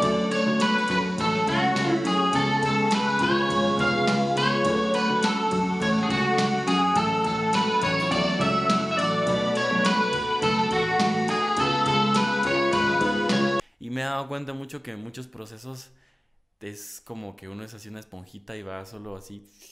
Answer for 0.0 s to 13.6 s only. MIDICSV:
0, 0, Header, 1, 7, 480
1, 0, Start_track
1, 0, Tempo, 577478
1, 21, Time_signature, 4, 2, 24, 8
1, 11303, End_track
2, 0, Start_track
2, 0, Title_t, "String machine"
2, 0, Program_c, 0, 50
2, 0, Note_on_c, 0, 69, 86
2, 14, Note_on_c, 0, 78, 77
2, 16, Note_on_c, 0, 73, 74
2, 20, Note_on_c, 0, 85, 95
2, 1897, Note_off_c, 0, 69, 0
2, 1919, Note_off_c, 0, 78, 0
2, 1920, Note_off_c, 0, 73, 0
2, 1946, Note_on_c, 0, 77, 80
2, 1950, Note_on_c, 0, 68, 80
2, 1954, Note_on_c, 0, 83, 80
2, 3828, Note_off_c, 0, 85, 0
2, 3845, Note_off_c, 0, 77, 0
2, 3847, Note_off_c, 0, 68, 0
2, 3847, Note_on_c, 0, 85, 81
2, 3849, Note_off_c, 0, 83, 0
2, 3852, Note_on_c, 0, 69, 86
2, 3853, Note_on_c, 0, 78, 80
2, 3856, Note_on_c, 0, 86, 90
2, 5755, Note_off_c, 0, 85, 0
2, 5758, Note_off_c, 0, 69, 0
2, 5758, Note_off_c, 0, 78, 0
2, 5760, Note_off_c, 0, 86, 0
2, 5780, Note_on_c, 0, 78, 75
2, 5781, Note_on_c, 0, 69, 80
2, 5782, Note_on_c, 0, 85, 79
2, 5785, Note_on_c, 0, 88, 93
2, 7674, Note_off_c, 0, 69, 0
2, 7680, Note_on_c, 0, 83, 80
2, 7682, Note_off_c, 0, 85, 0
2, 7683, Note_off_c, 0, 88, 0
2, 7684, Note_on_c, 0, 69, 81
2, 7687, Note_on_c, 0, 86, 97
2, 9585, Note_off_c, 0, 78, 0
2, 9591, Note_off_c, 0, 69, 0
2, 9593, Note_off_c, 0, 86, 0
2, 9628, Note_on_c, 0, 77, 78
2, 9631, Note_on_c, 0, 68, 85
2, 9631, Note_on_c, 0, 85, 98
2, 11303, Note_off_c, 0, 68, 0
2, 11303, Note_off_c, 0, 77, 0
2, 11303, Note_off_c, 0, 83, 0
2, 11303, Note_off_c, 0, 85, 0
2, 11303, End_track
3, 0, Start_track
3, 0, Title_t, "Clean electric guitar"
3, 0, Program_c, 1, 27
3, 0, Note_on_c, 1, 74, 101
3, 259, Note_off_c, 1, 74, 0
3, 262, Note_on_c, 1, 73, 91
3, 509, Note_off_c, 1, 73, 0
3, 514, Note_on_c, 1, 71, 96
3, 745, Note_off_c, 1, 71, 0
3, 755, Note_on_c, 1, 71, 92
3, 818, Note_off_c, 1, 71, 0
3, 1001, Note_on_c, 1, 69, 100
3, 1215, Note_off_c, 1, 69, 0
3, 1235, Note_on_c, 1, 66, 94
3, 1576, Note_off_c, 1, 66, 0
3, 1576, Note_on_c, 1, 64, 94
3, 1675, Note_off_c, 1, 64, 0
3, 1718, Note_on_c, 1, 68, 90
3, 1953, Note_off_c, 1, 68, 0
3, 1956, Note_on_c, 1, 69, 103
3, 2196, Note_off_c, 1, 69, 0
3, 2209, Note_on_c, 1, 69, 89
3, 2442, Note_off_c, 1, 69, 0
3, 2449, Note_on_c, 1, 71, 98
3, 2683, Note_off_c, 1, 71, 0
3, 2686, Note_on_c, 1, 73, 109
3, 3159, Note_off_c, 1, 73, 0
3, 3162, Note_on_c, 1, 77, 103
3, 3633, Note_off_c, 1, 77, 0
3, 3637, Note_on_c, 1, 73, 108
3, 4108, Note_off_c, 1, 73, 0
3, 4111, Note_on_c, 1, 71, 93
3, 4354, Note_off_c, 1, 71, 0
3, 4361, Note_on_c, 1, 69, 91
3, 4841, Note_on_c, 1, 73, 103
3, 4846, Note_off_c, 1, 69, 0
3, 4889, Note_off_c, 1, 73, 0
3, 5010, Note_on_c, 1, 68, 72
3, 5062, Note_off_c, 1, 68, 0
3, 5074, Note_on_c, 1, 66, 92
3, 5515, Note_off_c, 1, 66, 0
3, 5548, Note_on_c, 1, 68, 94
3, 5787, Note_off_c, 1, 68, 0
3, 5790, Note_on_c, 1, 69, 99
3, 6028, Note_off_c, 1, 69, 0
3, 6038, Note_on_c, 1, 69, 84
3, 6254, Note_off_c, 1, 69, 0
3, 6275, Note_on_c, 1, 71, 95
3, 6508, Note_off_c, 1, 71, 0
3, 6512, Note_on_c, 1, 73, 96
3, 6742, Note_off_c, 1, 73, 0
3, 6746, Note_on_c, 1, 74, 95
3, 6967, Note_off_c, 1, 74, 0
3, 6990, Note_on_c, 1, 76, 93
3, 7397, Note_off_c, 1, 76, 0
3, 7407, Note_on_c, 1, 76, 74
3, 7455, Note_off_c, 1, 76, 0
3, 7458, Note_on_c, 1, 74, 101
3, 7951, Note_off_c, 1, 74, 0
3, 7954, Note_on_c, 1, 73, 86
3, 8189, Note_off_c, 1, 73, 0
3, 8193, Note_on_c, 1, 71, 95
3, 8633, Note_off_c, 1, 71, 0
3, 8669, Note_on_c, 1, 69, 91
3, 8888, Note_off_c, 1, 69, 0
3, 8915, Note_on_c, 1, 66, 84
3, 9354, Note_off_c, 1, 66, 0
3, 9395, Note_on_c, 1, 68, 87
3, 9634, Note_off_c, 1, 68, 0
3, 9641, Note_on_c, 1, 69, 95
3, 9862, Note_off_c, 1, 69, 0
3, 9872, Note_on_c, 1, 69, 86
3, 10111, Note_off_c, 1, 69, 0
3, 10115, Note_on_c, 1, 71, 91
3, 10330, Note_off_c, 1, 71, 0
3, 10362, Note_on_c, 1, 73, 98
3, 10578, Note_off_c, 1, 73, 0
3, 10581, Note_on_c, 1, 71, 92
3, 11026, Note_off_c, 1, 71, 0
3, 11076, Note_on_c, 1, 73, 96
3, 11303, Note_off_c, 1, 73, 0
3, 11303, End_track
4, 0, Start_track
4, 0, Title_t, "Synth keys"
4, 0, Program_c, 2, 88
4, 0, Control_c, 2, 64, 127
4, 2, Note_on_c, 2, 54, 68
4, 6, Note_on_c, 2, 57, 61
4, 19, Note_on_c, 2, 61, 62
4, 31, Control_c, 2, 64, 0
4, 31, Note_on_c, 2, 62, 61
4, 37, Note_on_c, 2, 69, 78
4, 168, Control_c, 2, 64, 127
4, 1899, Note_off_c, 2, 54, 0
4, 1901, Note_off_c, 2, 57, 0
4, 1908, Note_off_c, 2, 61, 0
4, 1914, Note_off_c, 2, 62, 0
4, 1917, Note_off_c, 2, 69, 0
4, 1928, Note_on_c, 2, 52, 55
4, 1935, Note_on_c, 2, 56, 65
4, 1951, Note_on_c, 2, 59, 63
4, 1954, Control_c, 2, 64, 0
4, 1958, Note_on_c, 2, 61, 65
4, 1969, Note_on_c, 2, 68, 76
4, 1982, Note_on_c, 2, 53, 70
4, 1994, Note_off_c, 2, 52, 0
4, 2099, Control_c, 2, 64, 127
4, 3826, Note_off_c, 2, 56, 0
4, 3833, Note_off_c, 2, 59, 0
4, 3837, Note_off_c, 2, 61, 0
4, 3841, Note_on_c, 2, 54, 66
4, 3843, Note_off_c, 2, 68, 0
4, 3849, Note_off_c, 2, 53, 0
4, 3850, Note_on_c, 2, 57, 64
4, 3860, Note_on_c, 2, 61, 62
4, 3870, Note_on_c, 2, 62, 61
4, 3874, Control_c, 2, 64, 0
4, 3882, Note_on_c, 2, 69, 75
4, 4001, Control_c, 2, 64, 127
4, 5738, Note_off_c, 2, 54, 0
4, 5743, Note_off_c, 2, 57, 0
4, 5747, Note_off_c, 2, 61, 0
4, 5753, Note_off_c, 2, 62, 0
4, 5758, Note_off_c, 2, 69, 0
4, 5766, Note_on_c, 2, 54, 69
4, 5773, Note_on_c, 2, 57, 61
4, 5785, Note_on_c, 2, 61, 61
4, 5791, Control_c, 2, 64, 0
4, 5795, Note_on_c, 2, 64, 60
4, 5805, Note_on_c, 2, 69, 70
4, 5934, Control_c, 2, 64, 127
4, 7660, Note_off_c, 2, 54, 0
4, 7663, Note_off_c, 2, 57, 0
4, 7669, Note_off_c, 2, 61, 0
4, 7674, Note_off_c, 2, 64, 0
4, 7679, Note_off_c, 2, 69, 0
4, 7681, Note_on_c, 2, 57, 70
4, 7691, Note_on_c, 2, 59, 63
4, 7699, Note_on_c, 2, 62, 64
4, 7708, Note_on_c, 2, 66, 66
4, 7712, Control_c, 2, 64, 0
4, 7717, Note_on_c, 2, 71, 78
4, 7872, Control_c, 2, 64, 127
4, 9576, Note_off_c, 2, 57, 0
4, 9581, Note_off_c, 2, 59, 0
4, 9585, Note_off_c, 2, 62, 0
4, 9590, Note_off_c, 2, 66, 0
4, 9594, Note_off_c, 2, 71, 0
4, 9608, Note_on_c, 2, 56, 68
4, 9622, Note_on_c, 2, 59, 61
4, 9628, Note_on_c, 2, 61, 65
4, 9630, Control_c, 2, 64, 0
4, 9640, Note_on_c, 2, 65, 62
4, 9653, Note_on_c, 2, 71, 78
4, 9757, Control_c, 2, 64, 127
4, 11303, Note_off_c, 2, 56, 0
4, 11303, Note_off_c, 2, 59, 0
4, 11303, Note_off_c, 2, 61, 0
4, 11303, Note_off_c, 2, 65, 0
4, 11303, Note_off_c, 2, 71, 0
4, 11303, End_track
5, 0, Start_track
5, 0, Title_t, "Nylon-string guitar"
5, 0, Program_c, 3, 24
5, 0, Note_on_c, 3, 54, 66
5, 26, Note_on_c, 3, 50, 82
5, 263, Note_off_c, 3, 54, 0
5, 267, Note_on_c, 3, 57, 63
5, 512, Note_on_c, 3, 59, 67
5, 651, Note_off_c, 3, 59, 0
5, 651, Note_on_c, 3, 61, 54
5, 759, Note_on_c, 3, 66, 70
5, 977, Note_off_c, 3, 57, 0
5, 987, Note_on_c, 3, 57, 73
5, 1210, Note_off_c, 3, 61, 0
5, 1220, Note_on_c, 3, 61, 62
5, 1463, Note_off_c, 3, 66, 0
5, 1473, Note_on_c, 3, 66, 74
5, 1698, Note_off_c, 3, 61, 0
5, 1702, Note_on_c, 3, 61, 68
5, 1933, Note_off_c, 3, 50, 0
5, 1936, Note_on_c, 3, 49, 85
5, 1997, Note_off_c, 3, 57, 0
5, 2000, Note_off_c, 3, 66, 0
5, 2178, Note_on_c, 3, 56, 60
5, 2422, Note_off_c, 3, 61, 0
5, 2426, Note_on_c, 3, 59, 66
5, 2671, Note_on_c, 3, 65, 65
5, 2895, Note_off_c, 3, 56, 0
5, 2905, Note_on_c, 3, 56, 68
5, 3128, Note_off_c, 3, 59, 0
5, 3138, Note_on_c, 3, 59, 66
5, 3378, Note_off_c, 3, 65, 0
5, 3388, Note_on_c, 3, 65, 72
5, 3620, Note_off_c, 3, 59, 0
5, 3634, Note_on_c, 3, 59, 66
5, 3859, Note_off_c, 3, 49, 0
5, 3869, Note_on_c, 3, 50, 80
5, 3917, Note_off_c, 3, 56, 0
5, 3918, Note_off_c, 3, 65, 0
5, 3921, Note_off_c, 3, 59, 0
5, 4114, Note_on_c, 3, 57, 61
5, 4351, Note_on_c, 3, 61, 61
5, 4576, Note_on_c, 3, 66, 68
5, 4818, Note_off_c, 3, 57, 0
5, 4821, Note_on_c, 3, 57, 69
5, 5064, Note_off_c, 3, 61, 0
5, 5068, Note_on_c, 3, 61, 63
5, 5302, Note_off_c, 3, 66, 0
5, 5306, Note_on_c, 3, 66, 74
5, 5541, Note_off_c, 3, 61, 0
5, 5544, Note_on_c, 3, 61, 64
5, 5786, Note_off_c, 3, 50, 0
5, 5789, Note_on_c, 3, 45, 81
5, 6020, Note_off_c, 3, 57, 0
5, 6023, Note_on_c, 3, 54, 62
5, 6263, Note_off_c, 3, 61, 0
5, 6266, Note_on_c, 3, 61, 67
5, 6513, Note_off_c, 3, 66, 0
5, 6516, Note_on_c, 3, 62, 70
5, 6647, Note_off_c, 3, 62, 0
5, 6647, Note_on_c, 3, 64, 60
5, 6743, Note_off_c, 3, 54, 0
5, 6746, Note_on_c, 3, 54, 72
5, 6975, Note_off_c, 3, 61, 0
5, 6985, Note_on_c, 3, 61, 64
5, 7221, Note_off_c, 3, 64, 0
5, 7231, Note_on_c, 3, 64, 74
5, 7463, Note_off_c, 3, 61, 0
5, 7705, Note_off_c, 3, 45, 0
5, 7713, Note_on_c, 3, 47, 81
5, 7759, Note_off_c, 3, 64, 0
5, 7940, Note_off_c, 3, 54, 0
5, 7944, Note_on_c, 3, 57, 62
5, 8191, Note_on_c, 3, 62, 65
5, 8436, Note_on_c, 3, 66, 70
5, 8662, Note_off_c, 3, 57, 0
5, 8673, Note_on_c, 3, 57, 72
5, 8889, Note_off_c, 3, 62, 0
5, 8899, Note_on_c, 3, 62, 71
5, 9133, Note_off_c, 3, 66, 0
5, 9143, Note_on_c, 3, 66, 75
5, 9373, Note_off_c, 3, 62, 0
5, 9383, Note_on_c, 3, 62, 65
5, 9616, Note_on_c, 3, 49, 81
5, 9625, Note_off_c, 3, 47, 0
5, 9674, Note_off_c, 3, 62, 0
5, 9674, Note_off_c, 3, 66, 0
5, 9678, Note_off_c, 3, 57, 0
5, 9859, Note_on_c, 3, 56, 63
5, 10098, Note_on_c, 3, 59, 67
5, 10334, Note_on_c, 3, 65, 71
5, 10555, Note_off_c, 3, 56, 0
5, 10565, Note_on_c, 3, 56, 71
5, 10809, Note_off_c, 3, 59, 0
5, 10819, Note_on_c, 3, 59, 68
5, 11051, Note_off_c, 3, 65, 0
5, 11061, Note_on_c, 3, 65, 72
5, 11283, Note_off_c, 3, 59, 0
5, 11303, Note_off_c, 3, 49, 0
5, 11303, Note_off_c, 3, 56, 0
5, 11303, Note_off_c, 3, 65, 0
5, 11303, End_track
6, 0, Start_track
6, 0, Title_t, "Picked electric bass"
6, 0, Program_c, 4, 34
6, 19, Note_on_c, 4, 38, 113
6, 212, Note_off_c, 4, 38, 0
6, 387, Note_on_c, 4, 38, 98
6, 668, Note_off_c, 4, 38, 0
6, 741, Note_on_c, 4, 42, 95
6, 933, Note_off_c, 4, 42, 0
6, 981, Note_on_c, 4, 33, 100
6, 1173, Note_off_c, 4, 33, 0
6, 1217, Note_on_c, 4, 37, 92
6, 1411, Note_off_c, 4, 37, 0
6, 1456, Note_on_c, 4, 37, 102
6, 1650, Note_off_c, 4, 37, 0
6, 1698, Note_on_c, 4, 42, 91
6, 1892, Note_off_c, 4, 42, 0
6, 1941, Note_on_c, 4, 37, 110
6, 2134, Note_off_c, 4, 37, 0
6, 2183, Note_on_c, 4, 37, 106
6, 2480, Note_off_c, 4, 37, 0
6, 2665, Note_on_c, 4, 37, 104
6, 2856, Note_off_c, 4, 37, 0
6, 2900, Note_on_c, 4, 32, 92
6, 3093, Note_off_c, 4, 32, 0
6, 3140, Note_on_c, 4, 29, 93
6, 3333, Note_off_c, 4, 29, 0
6, 3380, Note_on_c, 4, 37, 97
6, 3573, Note_off_c, 4, 37, 0
6, 3622, Note_on_c, 4, 37, 95
6, 3814, Note_off_c, 4, 37, 0
6, 3864, Note_on_c, 4, 38, 104
6, 4055, Note_off_c, 4, 38, 0
6, 4233, Note_on_c, 4, 38, 88
6, 4512, Note_off_c, 4, 38, 0
6, 4586, Note_on_c, 4, 42, 95
6, 4777, Note_off_c, 4, 42, 0
6, 4820, Note_on_c, 4, 33, 95
6, 5013, Note_off_c, 4, 33, 0
6, 5058, Note_on_c, 4, 37, 87
6, 5251, Note_off_c, 4, 37, 0
6, 5301, Note_on_c, 4, 37, 97
6, 5493, Note_off_c, 4, 37, 0
6, 5542, Note_on_c, 4, 42, 92
6, 5734, Note_off_c, 4, 42, 0
6, 5782, Note_on_c, 4, 33, 110
6, 5974, Note_off_c, 4, 33, 0
6, 6019, Note_on_c, 4, 33, 103
6, 6318, Note_off_c, 4, 33, 0
6, 6505, Note_on_c, 4, 33, 111
6, 6738, Note_off_c, 4, 33, 0
6, 6738, Note_on_c, 4, 40, 96
6, 6931, Note_off_c, 4, 40, 0
6, 6976, Note_on_c, 4, 37, 94
6, 7170, Note_off_c, 4, 37, 0
6, 7219, Note_on_c, 4, 30, 96
6, 7412, Note_off_c, 4, 30, 0
6, 7464, Note_on_c, 4, 33, 91
6, 7655, Note_off_c, 4, 33, 0
6, 7700, Note_on_c, 4, 35, 106
6, 7892, Note_off_c, 4, 35, 0
6, 8070, Note_on_c, 4, 35, 99
6, 8422, Note_off_c, 4, 35, 0
6, 8422, Note_on_c, 4, 38, 98
6, 8613, Note_off_c, 4, 38, 0
6, 8659, Note_on_c, 4, 30, 96
6, 8895, Note_off_c, 4, 30, 0
6, 8895, Note_on_c, 4, 33, 88
6, 9089, Note_off_c, 4, 33, 0
6, 9142, Note_on_c, 4, 33, 101
6, 9379, Note_off_c, 4, 33, 0
6, 9379, Note_on_c, 4, 38, 95
6, 9571, Note_off_c, 4, 38, 0
6, 9616, Note_on_c, 4, 37, 110
6, 9809, Note_off_c, 4, 37, 0
6, 9859, Note_on_c, 4, 37, 106
6, 10156, Note_off_c, 4, 37, 0
6, 10340, Note_on_c, 4, 37, 102
6, 10531, Note_off_c, 4, 37, 0
6, 10579, Note_on_c, 4, 32, 108
6, 10770, Note_off_c, 4, 32, 0
6, 10808, Note_on_c, 4, 44, 90
6, 11004, Note_off_c, 4, 44, 0
6, 11059, Note_on_c, 4, 37, 99
6, 11250, Note_off_c, 4, 37, 0
6, 11303, End_track
7, 0, Start_track
7, 0, Title_t, "Drums"
7, 19, Note_on_c, 9, 51, 74
7, 21, Note_on_c, 9, 36, 107
7, 102, Note_off_c, 9, 51, 0
7, 104, Note_off_c, 9, 36, 0
7, 261, Note_on_c, 9, 51, 54
7, 344, Note_off_c, 9, 51, 0
7, 498, Note_on_c, 9, 51, 80
7, 509, Note_on_c, 9, 38, 119
7, 582, Note_off_c, 9, 51, 0
7, 592, Note_off_c, 9, 38, 0
7, 729, Note_on_c, 9, 51, 62
7, 743, Note_on_c, 9, 36, 90
7, 812, Note_off_c, 9, 51, 0
7, 826, Note_off_c, 9, 36, 0
7, 982, Note_on_c, 9, 36, 92
7, 983, Note_on_c, 9, 51, 70
7, 1065, Note_off_c, 9, 36, 0
7, 1067, Note_off_c, 9, 51, 0
7, 1123, Note_on_c, 9, 38, 36
7, 1207, Note_off_c, 9, 38, 0
7, 1220, Note_on_c, 9, 36, 92
7, 1226, Note_on_c, 9, 51, 69
7, 1303, Note_off_c, 9, 36, 0
7, 1309, Note_off_c, 9, 51, 0
7, 1464, Note_on_c, 9, 38, 115
7, 1472, Note_on_c, 9, 51, 74
7, 1547, Note_off_c, 9, 38, 0
7, 1555, Note_off_c, 9, 51, 0
7, 1705, Note_on_c, 9, 51, 73
7, 1788, Note_off_c, 9, 51, 0
7, 1937, Note_on_c, 9, 51, 76
7, 1944, Note_on_c, 9, 36, 110
7, 2020, Note_off_c, 9, 51, 0
7, 2027, Note_off_c, 9, 36, 0
7, 2184, Note_on_c, 9, 51, 56
7, 2186, Note_on_c, 9, 36, 94
7, 2267, Note_off_c, 9, 51, 0
7, 2269, Note_off_c, 9, 36, 0
7, 2417, Note_on_c, 9, 51, 86
7, 2427, Note_on_c, 9, 38, 116
7, 2500, Note_off_c, 9, 51, 0
7, 2510, Note_off_c, 9, 38, 0
7, 2652, Note_on_c, 9, 51, 64
7, 2666, Note_on_c, 9, 36, 99
7, 2735, Note_off_c, 9, 51, 0
7, 2750, Note_off_c, 9, 36, 0
7, 2905, Note_on_c, 9, 36, 94
7, 2912, Note_on_c, 9, 51, 75
7, 2988, Note_off_c, 9, 36, 0
7, 2995, Note_off_c, 9, 51, 0
7, 3051, Note_on_c, 9, 38, 36
7, 3134, Note_off_c, 9, 38, 0
7, 3142, Note_on_c, 9, 36, 92
7, 3151, Note_on_c, 9, 51, 67
7, 3225, Note_off_c, 9, 36, 0
7, 3234, Note_off_c, 9, 51, 0
7, 3387, Note_on_c, 9, 38, 115
7, 3395, Note_on_c, 9, 51, 78
7, 3470, Note_off_c, 9, 38, 0
7, 3478, Note_off_c, 9, 51, 0
7, 3631, Note_on_c, 9, 51, 75
7, 3714, Note_off_c, 9, 51, 0
7, 3862, Note_on_c, 9, 51, 75
7, 3866, Note_on_c, 9, 36, 120
7, 3945, Note_off_c, 9, 51, 0
7, 3949, Note_off_c, 9, 36, 0
7, 4105, Note_on_c, 9, 51, 54
7, 4188, Note_off_c, 9, 51, 0
7, 4344, Note_on_c, 9, 51, 77
7, 4354, Note_on_c, 9, 38, 115
7, 4427, Note_off_c, 9, 51, 0
7, 4437, Note_off_c, 9, 38, 0
7, 4581, Note_on_c, 9, 51, 61
7, 4589, Note_on_c, 9, 36, 95
7, 4664, Note_off_c, 9, 51, 0
7, 4672, Note_off_c, 9, 36, 0
7, 4826, Note_on_c, 9, 36, 91
7, 4834, Note_on_c, 9, 51, 72
7, 4909, Note_off_c, 9, 36, 0
7, 4917, Note_off_c, 9, 51, 0
7, 4974, Note_on_c, 9, 38, 36
7, 5057, Note_off_c, 9, 38, 0
7, 5062, Note_on_c, 9, 36, 97
7, 5074, Note_on_c, 9, 51, 71
7, 5145, Note_off_c, 9, 36, 0
7, 5157, Note_off_c, 9, 51, 0
7, 5306, Note_on_c, 9, 38, 110
7, 5314, Note_on_c, 9, 51, 76
7, 5389, Note_off_c, 9, 38, 0
7, 5397, Note_off_c, 9, 51, 0
7, 5548, Note_on_c, 9, 51, 74
7, 5631, Note_off_c, 9, 51, 0
7, 5781, Note_on_c, 9, 51, 75
7, 5783, Note_on_c, 9, 36, 113
7, 5864, Note_off_c, 9, 51, 0
7, 5866, Note_off_c, 9, 36, 0
7, 6022, Note_on_c, 9, 51, 52
7, 6023, Note_on_c, 9, 36, 90
7, 6105, Note_off_c, 9, 51, 0
7, 6106, Note_off_c, 9, 36, 0
7, 6259, Note_on_c, 9, 51, 80
7, 6269, Note_on_c, 9, 38, 118
7, 6342, Note_off_c, 9, 51, 0
7, 6352, Note_off_c, 9, 38, 0
7, 6496, Note_on_c, 9, 51, 64
7, 6505, Note_on_c, 9, 36, 90
7, 6579, Note_off_c, 9, 51, 0
7, 6588, Note_off_c, 9, 36, 0
7, 6741, Note_on_c, 9, 36, 95
7, 6746, Note_on_c, 9, 51, 72
7, 6824, Note_off_c, 9, 36, 0
7, 6829, Note_off_c, 9, 51, 0
7, 6890, Note_on_c, 9, 38, 36
7, 6973, Note_off_c, 9, 38, 0
7, 6978, Note_on_c, 9, 36, 93
7, 6990, Note_on_c, 9, 51, 68
7, 7061, Note_off_c, 9, 36, 0
7, 7074, Note_off_c, 9, 51, 0
7, 7228, Note_on_c, 9, 38, 115
7, 7235, Note_on_c, 9, 51, 78
7, 7311, Note_off_c, 9, 38, 0
7, 7319, Note_off_c, 9, 51, 0
7, 7470, Note_on_c, 9, 51, 70
7, 7554, Note_off_c, 9, 51, 0
7, 7703, Note_on_c, 9, 36, 110
7, 7704, Note_on_c, 9, 51, 76
7, 7786, Note_off_c, 9, 36, 0
7, 7787, Note_off_c, 9, 51, 0
7, 7941, Note_on_c, 9, 51, 52
7, 8025, Note_off_c, 9, 51, 0
7, 8185, Note_on_c, 9, 51, 81
7, 8195, Note_on_c, 9, 38, 120
7, 8268, Note_off_c, 9, 51, 0
7, 8278, Note_off_c, 9, 38, 0
7, 8419, Note_on_c, 9, 51, 66
7, 8424, Note_on_c, 9, 36, 92
7, 8502, Note_off_c, 9, 51, 0
7, 8507, Note_off_c, 9, 36, 0
7, 8660, Note_on_c, 9, 36, 94
7, 8663, Note_on_c, 9, 51, 74
7, 8744, Note_off_c, 9, 36, 0
7, 8746, Note_off_c, 9, 51, 0
7, 8803, Note_on_c, 9, 38, 36
7, 8886, Note_off_c, 9, 38, 0
7, 8896, Note_on_c, 9, 36, 92
7, 8900, Note_on_c, 9, 51, 67
7, 8979, Note_off_c, 9, 36, 0
7, 8983, Note_off_c, 9, 51, 0
7, 9139, Note_on_c, 9, 38, 113
7, 9147, Note_on_c, 9, 51, 78
7, 9223, Note_off_c, 9, 38, 0
7, 9230, Note_off_c, 9, 51, 0
7, 9377, Note_on_c, 9, 51, 74
7, 9460, Note_off_c, 9, 51, 0
7, 9614, Note_on_c, 9, 51, 75
7, 9620, Note_on_c, 9, 36, 118
7, 9697, Note_off_c, 9, 51, 0
7, 9703, Note_off_c, 9, 36, 0
7, 9856, Note_on_c, 9, 51, 56
7, 9861, Note_on_c, 9, 36, 94
7, 9939, Note_off_c, 9, 51, 0
7, 9944, Note_off_c, 9, 36, 0
7, 10095, Note_on_c, 9, 51, 81
7, 10105, Note_on_c, 9, 38, 120
7, 10178, Note_off_c, 9, 51, 0
7, 10188, Note_off_c, 9, 38, 0
7, 10334, Note_on_c, 9, 51, 67
7, 10343, Note_on_c, 9, 36, 95
7, 10417, Note_off_c, 9, 51, 0
7, 10426, Note_off_c, 9, 36, 0
7, 10578, Note_on_c, 9, 36, 94
7, 10579, Note_on_c, 9, 51, 73
7, 10661, Note_off_c, 9, 36, 0
7, 10662, Note_off_c, 9, 51, 0
7, 10718, Note_on_c, 9, 38, 36
7, 10801, Note_off_c, 9, 38, 0
7, 10811, Note_on_c, 9, 36, 94
7, 10812, Note_on_c, 9, 51, 72
7, 10894, Note_off_c, 9, 36, 0
7, 10895, Note_off_c, 9, 51, 0
7, 11049, Note_on_c, 9, 38, 119
7, 11057, Note_on_c, 9, 51, 77
7, 11132, Note_off_c, 9, 38, 0
7, 11140, Note_off_c, 9, 51, 0
7, 11303, End_track
0, 0, End_of_file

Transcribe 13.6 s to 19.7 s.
Y me he dado cuenta mucho que en muchos procesos es como que uno es así una esponjita y va solo así